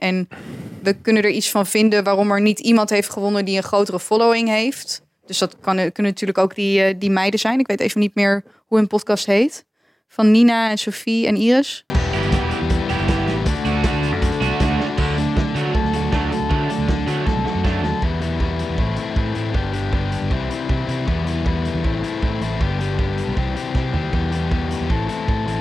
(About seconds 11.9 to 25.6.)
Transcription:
<<
  \new Staff \with { instrumentName = "Transistor combo organ" } { \time 4/4 \key d \mixolydian \tempo 4 = 157 <g' b' e'' b''>1 | <fis' a' d'' a''>1 | r1 | r1 |
r1 | r1 | r1 | r1 |
r1 | }
  \new Staff \with { instrumentName = "Overdriven electric guitar" } { \time 4/4 \key d \mixolydian <e, b, e g b g'>4 <e g b g'>4. <e g b g'>8 <e, b, e g b g'>8 <e g b g'>8 | <d a d' fis'>4 <d a d' fis'>4. <a d' fis'>8 <d a d' fis'>8 <a d' fis'>8 | d8 d'8 d8 fis'8 a'8 fis'8 d'8 a'8 | d8 d'8 d8 fis'8 a'8 fis'8 d'8 a'8 |
<e, b, e g b e'>8 <e g b e'>8 <e, b, e g b e'>4 <a, e a c' e'>8 <a c' e'>8 <e a c' e'>8 <a c' e'>8 | <g, d g b d' g'>8 <g b d' g'>8 <g, d g b d' g'>4 <c e g c' e'>8 <g c' e'>8 <e g c' e'>8 <g c' e'>8 | <e, b, e g b e'>8 <e g b e'>8 <e, b, e g b e'>4 <a, e a c' e'>8 <a c' e'>8 <e a c' e'>8 <a c' e'>8 | <g, d g b d' g'>8 <g b d' g'>8 <g, d g b d' g'>4 <c e g c' g'>8 <g c' g'>8 <e g c' g'>8 <g c' g'>8 |
<e, b, e g b g'>8 <e g b g'>8 <e, b, e g b g'>4 <a, e c' e' a'>8 <c' e' a'>8 <e c' e' a'>8 <c' e' a'>8 | }
  \new Staff \with { instrumentName = "Overdriven electric guitar" } { \time 4/4 \key d \mixolydian r8 <e b e' g'>8 <e b e' g'>8 r4 <e b e' g'>8 <e b e' g'>8 r8 | r8 <a d' fis'>8 <a d' fis'>8 r4 <a d' fis'>8 <a d' fis'>8 r8 | <fis a d'>8 <fis a>8 <fis a>8 <fis a d'>8 <fis a>8 <fis a>8 <fis a d'>8 <fis a>8 | <fis a d'>8 <fis a>8 <fis a>8 <fis a d'>8 <fis a>8 <fis a>8 <fis a d'>8 <fis a>8 |
r1 | r1 | r1 | r1 |
r1 | }
  \new Staff \with { instrumentName = "Fingered electric bass" } { \clef bass \time 4/4 \key d \mixolydian e,,8 g,,8. e,,16 r16 e,8 r16 e,,16 g,,8. a,,8 | d,16 r16 d,8 r16 d,8 fis,8 r16 c,16 r16 d,8 r8 | d,8. d8 r16 d8 r16 d,8. d,8 r16 d,16 | d8 r16 d,8. d8 r16 c,16 r16 fis,8. ees,16 r16 |
e,4.~ e,16 e,16 a,,8 r8 a,8 a,8 | g,,4.~ g,,16 g,,16 c,8 r8 c8 c8 | e,4.~ e,16 e,16 a,,8 r8 a,8 a,,8 | g,,4.~ g,,16 b,,16 c,8 r8 c8 ees,8 |
e,4.~ e,16 e,16 a,,8 r8 a,8 a,,8 | }
  \new DrumStaff \with { instrumentName = "Drums" } \drummode { \time 4/4 <cymc bd>8 hh16 hh16 <hh bd sn>8 hh8 <hh bd>8 hh16 hh16 <hh bd sn>8 <hh sn>8 | <hh bd>16 hh16 hh8 <hh bd sn>8 hh8 <hh bd>16 hh16 hh8 <hh bd sn>8 sn8 | <cymc bd>8 hh8 <bd sn>8 hh8 bd16 sn16 hh8 <bd sn>8 hh8 | bd8 hh8 <bd sn>8 hh8 <bd sn>8 sn8 <bd sn>8 sn8 |
bd8 hh8 bd8 hh8 bd8 hh8 bd8 hh8 | bd8 hh8 bd8 hh8 bd8 hh8 bd8 hh8 | bd8 hh8 bd8 hh8 bd8 hh8 bd8 hh8 | bd8 hh8 bd8 hh8 bd8 hh8 <bd sn>8 tomfh8 |
bd8 hh8 bd8 hh8 bd8 hh8 bd8 hh8 | }
>>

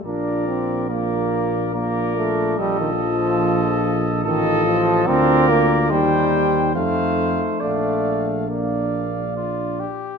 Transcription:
<<
  \new Staff \with { instrumentName = "Cornet" } { \time 3/4 \key bes \major \tempo 4 = 71 d''4 d''4 d''4 | ees''2 ees''4 | d''4 g''4 f''4 | f''4 f''4 f'8 g'8 | }
  \new Staff \with { instrumentName = "Trumpet" } { \time 3/4 \key bes \major bes'4 bes'4 bes'4 | a'2 a'4 | bes'4 c''4 c''4 | d''4 d''4. r8 | }
  \new Staff \with { instrumentName = "French horn" } { \time 3/4 \key bes \major f'4 f'4 f'4 | f'2 f'4 | f'4 ees'4 ees'4 | d'4 d'4. r8 | }
  \new Staff \with { instrumentName = "Trombone" } { \time 3/4 \key bes \major d'8 c'8 bes4 bes8 a8 | g16 ees16 f4~ f16 r16 ees8 f8 | c'8 bes8 g4 a4 | a4 bes4 r4 | }
  \new Staff \with { instrumentName = "Tuba" } { \clef bass \time 3/4 \key bes \major bes,,2. | bes,,2 a,,4 | d,4 ees,4 f,4 | bes,,2~ bes,,8 r8 | }
>>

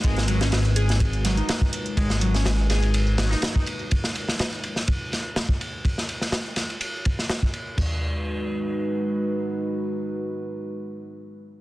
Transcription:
<<
  \new Staff \with { instrumentName = "Analog synth pad" } { \time 4/4 \key gis \minor \tempo 4 = 124 <gis dis' fis' b'>1~ | <gis dis' fis' b'>1~ | <gis dis' fis' b'>1~ | <gis dis' fis' b'>1 |
<gis dis' fis' b'>1~ | <gis dis' fis' b'>1 | }
  \new Staff \with { instrumentName = "Analog synth lead" } { \time 4/4 \key gis \minor gis16 r16 fis16 cis'16 r8 gis'16 r8. fis16 dis'16 r4 | gis16 r16 fis16 cis'16 r8 gis'16 r8. fis16 dis'16 r4 | r1 | r1 |
r1 | r1 | }
  \new Staff \with { instrumentName = "Analog synth bass" } { \clef bass \time 4/4 \key gis \minor gis,,2. r4 | gis,,2. r4 | r1 | r1 |
r1 | r1 | }
  \new DrumStaff \with { instrumentName = "Drums" } \drummode { \time 4/4 <hh bd cymr>16 <hh sn>16 <hh cymr>16 <hh sn>16 <hh cymr sn>16 <hh cymr>16 <hh cymr>16 <hh sn>16 <hh bd cymr>16 hh16 <hh cymr sn>16 hh16 <hh cymr sn>16 <hh bd>16 <hh cymr>16 hh16 | <hh bd cymr>16 <hh sn>16 <hh cymr>16 <hh sn>16 <hh cymr sn>16 hh16 <hh cymr sn>16 <hh cymr>16 <hh cymr>16 hh16 <hh cymr sn>16 <hh sn>16 <hh cymr sn>16 <hh bd>16 <hh cymr>16 hh16 | <hh bd cymr>16 <hh sn>16 <hh cymr>16 <hh sn>16 <hh cymr sn>16 <hh cymr>16 <hh cymr>16 <hh sn>16 <hh bd cymr>16 hh16 <hh cymr sn>16 hh16 <cymr sn>16 bd16 <hh cymr>16 hh16 | <hh bd cymr>16 <hh sn>16 <hh cymr>16 <hh sn>16 <cymr sn>8 <hh cymr sn>16 <hh cymr>16 <hh cymr>16 hh16 <hh bd cymr>16 <hh sn>16 <cymr sn>16 bd16 <hh cymr>16 hh16 |
<cymc bd tomfh>4 r4 r4 r4 | r4 r4 r4 r4 | }
>>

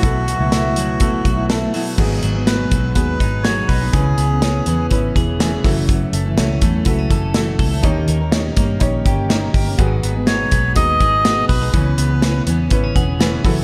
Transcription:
<<
  \new Staff \with { instrumentName = "Melodica" } { \time 4/4 \key gis \phrygian \tempo 4 = 123 fis'2. r4 | r4 b'4 b'4 cis''8 b'8 | gis'2 r2 | r1 |
r1 | r4 cis''4 dis''4. b'8 | b'4. r2 r8 | }
  \new Staff \with { instrumentName = "Upright piano" } { \time 4/4 \key gis \phrygian << { r2 r8 fis''8 a''4 | r1 | r1 | r1 |
r1 | r1 | r2 r8 fis''8 gis''8 b''8 | } \\ { <b e' a'>8. r16 <b e' a'>8. r16 <b e' a'>8. r16 <b e' a'>8. r16 | <b fis' gis'>8. r16 <b fis' b'>8. r16 <b fis' gis'>8. r16 <b fis' gis'>8. r16 | <cis' e' b'>8. r16 <cis' e' b'>8. r16 <cis' e' b'>8. r16 <cis' e' gis'>8 <e' fis' a'>8~ | <e' fis' a'>8 r8 <e' fis' a'>8. r16 <e' fis' a'>8. r16 <e' fis' a'>8. r16 |
<dis' g' cis''>8. r16 <dis' g' cis''>8. r16 <dis' g' cis''>8. r16 <dis' g' cis''>8. r16 | <fis' gis' b'>8. r16 <fis' gis' b'>8. r16 <fis' gis' b'>8. r16 <fis' gis' b'>8. r16 | <cis' e' b'>8. r16 <cis' e' b'>8. r16 <cis' e' b'>8. r16 <cis' e' b'>8 <e' fis' a'>8 | } >> }
  \new Staff \with { instrumentName = "Clean electric guitar" } { \time 4/4 \key gis \phrygian <b, fis a e'>8 fis8 e'8 fis8 a8 fis8 a8 fis8 | gis,8 fis8 b8 fis8 b8 dis'8 fis8 dis'8 | cis8 b8 cis'8 b8 cis'8 gis'8 b8 fis,8 | fis,8 a8 cis'8 a8 b16 cis'16 a'8 a8 a'8 |
dis8 ais8 cis'8 ais8 cis'8 g'8 ais8 g'8 | gis,8 b8 dis'8 b8 dis'8 gis'8 b8 fis'16 gis'16 | cis8 b8 cis'8 b8 b16 cis'16 gis'8 b8 fis,8 | }
  \new Staff \with { instrumentName = "Steel-string acoustic guitar" } { \time 4/4 \key gis \phrygian <fis e'>8. <b, fis a e'>8. <b, fis a e'>8 <b, fis a e'>8. <fis a e'>8. <b, fis a e'>8 | <gis, dis fis b dis' gis'>8. <fis b dis' gis'>8. <fis b dis' gis'>4 <fis b dis' gis'>8 <fis b dis' gis'>8. <fis b dis' gis'>16 | <cis e b cis' gis'>8. <b cis' gis'>8. <e b cis' gis'>4 <e b cis' gis'>8 <e b cis' gis'>8 <fis, cis e a cis' a'>8~ | <fis, cis e a cis' a'>8. <e a cis' a'>8. <e a cis' a'>4 <e a cis' a'>8 <e a cis' a'>8. <e a cis' a'>16 |
<dis ais cis' g' ais'>8. <cis' g' ais'>8. <ais cis' g' ais'>4 <ais cis' g' ais'>8 <ais cis' g' ais'>8. <cis' g' ais'>16 | <gis, dis fis b dis' gis'>8. <fis b dis' gis'>8. <fis b dis' gis'>4 <fis b dis' gis'>8 <fis dis' gis'>8. <fis b dis' gis'>16 | <cis e b cis' gis'>8. <b cis' gis'>8. <e b cis' gis'>4 <e b cis' gis'>8 <e b cis' gis'>8 <fis, cis e a cis' a'>8 | }
  \new Staff \with { instrumentName = "Fingered electric bass" } { \clef bass \time 4/4 \key gis \phrygian b,,8. cis,4.~ cis,16 b,,4 r8 | gis,,8 gis,,4 b,,8 dis,8 gis,,4 b,,8 | cis,8 cis,4 e,8 gis,,8 e,,4 fis,,8~ | fis,,8 fis,,8 cis,8 e,8 cis,8 fis,,4 cis,8 |
dis,8 dis,4 g,8 ais,,8 g,,4 g,,8 | gis,,8 gis,,4 b,,8 dis,8 gis,,4 b,,8 | cis,8 cis,4 e,8 gis,,8 e,,4 fis,,8 | }
  \new DrumStaff \with { instrumentName = "Drums" } \drummode { \time 4/4 <hh bd>8 hh8 <hh sn>8 hh8 <hh bd>8 <hh bd>8 <hh sn>8 hho8 | <cymc bd>8 hh8 <hh sn>8 <hh bd>8 <hh bd>8 <hh bd>8 <hh sn>8 <hho bd>8 | <hh bd>8 hh8 <hh sn>8 hh8 <hh bd>8 <hh bd>8 <hh sn>8 <hho bd>8 | <hh bd>8 hh8 <hh sn>8 <hh bd>8 <hh bd>8 <hh bd>8 <hh sn>8 <hho bd>8 |
<hh bd>8 hh8 <hh sn>8 <hh bd>8 <hh bd>8 <hh bd>8 <hh sn>8 <hho bd>8 | <hh bd>8 hh8 <hh sn>8 <hh bd>8 <hh bd>8 <hh bd>8 <hh sn>8 <hho bd>8 | <hh bd>8 hh8 <hh sn>8 hh8 <hh bd>8 <hh bd>8 <hh sn>8 <hho bd>8 | }
>>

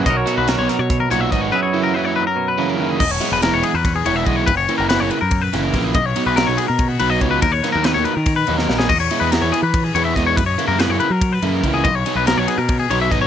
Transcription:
<<
  \new Staff \with { instrumentName = "Clean electric guitar" } { \time 7/8 \key b \major \tempo 4 = 142 dis''16 cis''8 b'16 ais'16 cis''16 ais'16 cis''8 ais'16 cis''16 e''16 dis''16 cis''16 | b'16 cis''8 ais'16 b'16 cis''16 b'16 ais'8 b'8 ais'8 gis'16 | dis''16 cis''8 b'16 ais'16 cis''16 gis'16 b'8 gis'16 cis''16 e''16 dis''16 cis''16 | b'16 cis''8 ais'16 b'16 cis''16 b'16 ais'8 b'8 ais'8 gis'16 |
dis''16 cis''8 b'16 ais'16 cis''16 gis'16 ais'8 fis'16 b'16 dis''16 cis''16 b'16 | ais'16 cis''8 ais'16 b'16 cis''16 b'16 ais'8 b'8 ais'8 gis'16 | dis''16 cis''8 b'16 ais'16 cis''16 gis'16 b'8 gis'16 cis''16 e''16 dis''16 cis''16 | b'16 cis''8 ais'16 b'16 cis''16 b'16 ais'8 b'8 ais'8 gis'16 |
dis''16 cis''8 b'16 ais'16 cis''16 gis'16 ais'8 gis'16 cis''16 e''16 dis''16 cis''16 | }
  \new Staff \with { instrumentName = "Overdriven electric guitar" } { \time 7/8 \key b \major r8 <fis b dis' fis'>8 <fis b dis' fis'>8 r4 <fis b dis' fis'>8 <fis b dis' fis'>8 | r8 <cis e ais e'>8 <cis e ais e'>8 r4 <cis e ais e'>8 <cis e ais e'>8 | r8 <e gis b e'>8 <e gis b e'>8 r4 <e gis b e'>8 <e gis b e'>8 | r8 <cis e ais e'>8 <cis e ais e'>8 r4 <cis e ais e'>8 <cis e ais e'>8 |
r8 <b, fis b dis'>8 <b, fis b dis'>8 r4 <b, fis b dis'>8 <b, fis b dis'>8 | r8 <dis fis ais dis'>8 <dis fis ais dis'>8 r4 <dis fis ais dis'>8 <dis fis ais dis'>8 | r8 <e gis b e'>8 <e gis b e'>8 r4 <e gis b e'>8 <e gis b e'>8 | r8 <cis e ais e'>8 <cis e ais e'>8 r4 <cis e ais e'>8 <cis e ais e'>8 |
r8 <b, fis b dis'>8 <b, fis b dis'>8 r4 <b, fis b dis'>8 <b, fis b dis'>8 | }
  \new Staff \with { instrumentName = "Clean electric guitar" } { \clef bass \time 7/8 \key b \major << { <fis dis' fis' ais'>8 fis'2. | <fis b e' gis'>8 e'2. | r2. r8 | r2. r8 |
r2. r8 | r2. r8 | r2. r8 | r2. r8 |
r2. r8 | } \\ { b,4 fis4 b,8 ais,8 gis,8 | fis,4 fis4 b,8 cis8 dis8 | r2. r8 | r2. r8 |
r2. r8 | r2. r8 | r2. r8 | r2. r8 |
r2. r8 | } >> }
  \new Staff \with { instrumentName = "Picked electric bass" } { \clef bass \time 7/8 \key b \major b,,8 r16 b,,8 b,,16 r16 b,8. b,,8 gis,,8 | r2. r8 | e,,8 r16 e,,8 e,,16 r16 e,8. e,,8 b,,8 | fis,,8 r16 fis,,8 fis,,16 r16 fis,8. fis,,8 ais,,8 |
b,,8 r16 b,,8 b,,16 r16 b,8. b,,8 cis,8 | dis,8 r16 dis,8 dis,16 r16 dis8. dis,8 ais,,8 | e,8 r16 e,8 e,16 r16 e8. e,8 e,8 | fis,8 r16 fis,8 fis,16 r16 fis8. fis,8 cis,8 |
b,,8 r16 b,,8 b,,16 r16 b,8. b,,8 gis,,8 | }
  \new DrumStaff \with { instrumentName = "Drums" } \drummode { \time 7/8 <hh bd>8 hh8 <hh sn>8 <hh sn>8 <hh bd>8 hh8 <hh bd>8 | r4 r4 r4. | <cymc bd>8 <cymr sn>8 <cymr sn>8 cymr8 <bd cymr sn>8 cymr8 <bd cymr>8 | <bd cymr>8 cymr8 <cymr sn>8 cymr8 <bd cymr>8 <cymr sn>8 <bd cymr sn>8 |
<bd cymr>8 cymr8 <cymr sn>8 cymr8 <bd cymr>8 cymr8 <bd cymr>8 | <bd cymr>8 <cymr sn>8 <cymr sn>8 cymr8 <bd cymr sn>8 cymr16 sn16 sn16 sn16 | <cymc bd>8 cymr8 <cymr sn>8 cymr8 <bd cymr>8 cymr8 <bd cymr sn>8 | <bd cymr>8 cymr8 <cymr sn>8 cymr8 <bd cymr>8 cymr8 <bd cymr>8 |
<bd cymr>8 cymr8 <cymr sn>8 cymr8 <bd cymr>8 cymr8 <bd cymr sn>8 | }
>>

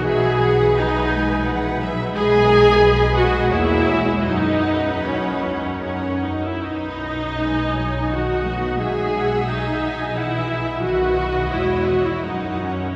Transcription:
<<
  \new Staff \with { instrumentName = "Violin section" } { \time 3/4 \key b \major \tempo 4 = 85 gis''4 dis''4 r4 | gis''4. fis''8 e''4 | dis''4 cis''4 cis''8 dis''16 e''16 | dis''2 fis''4 |
gis''4 dis''4 e''4 | fis''4 e''8 fis''16 e''16 dis''8 cis''8 | }
  \new Staff \with { instrumentName = "Violin section" } { \time 3/4 \key b \major << { e''8 fis''8 gis''4 fis''8 e''8 | dis''4 dis''8 dis''8 cis''4 | fis''2 fis''8 r8 | dis''4 gis''4 fis''8 fis''8 |
e''8 fis''8 gis''8 gis''8 fis''8 e''8 | dis''2 fis''4 | } \\ { b'2. | b'8 ais'8 b'4 cis''4 | b'2 ais'8 r8 | b'4 b'8 cis''8 dis''4 |
e''2. | b'4 cis''4 ais'4 | } >> }
  \new Staff \with { instrumentName = "Viola section" } { \time 3/4 \key b \major gis'4 dis'4 r4 | gis'4. fis'8 e'4 | dis'4 cis'4 cis'8 dis'16 e'16 | dis'2 fis'4 |
gis'4 dis'4 e'4 | fis'4 e'8 fis'16 e'16 dis'8 cis'8 | }
  \new Staff \with { instrumentName = "Cello section" } { \clef bass \time 3/4 \key b \major e4 fis8 gis8 e8 fis8 | gis4 fis8 gis8 ais8 gis8 | fis2~ fis8 r8 | r4 gis8 fis8 dis8 b8 |
gis4 fis4 e4 | dis4 gis4 fis4 | }
  \new Staff \with { instrumentName = "Double bass section" } { \clef bass \time 3/4 \key b \major b,,2. | b,,2 e,4 | fis,2~ fis,8 r8 | b,,2.~ |
b,,2. | b,,4 e,4 fis,4 | }
>>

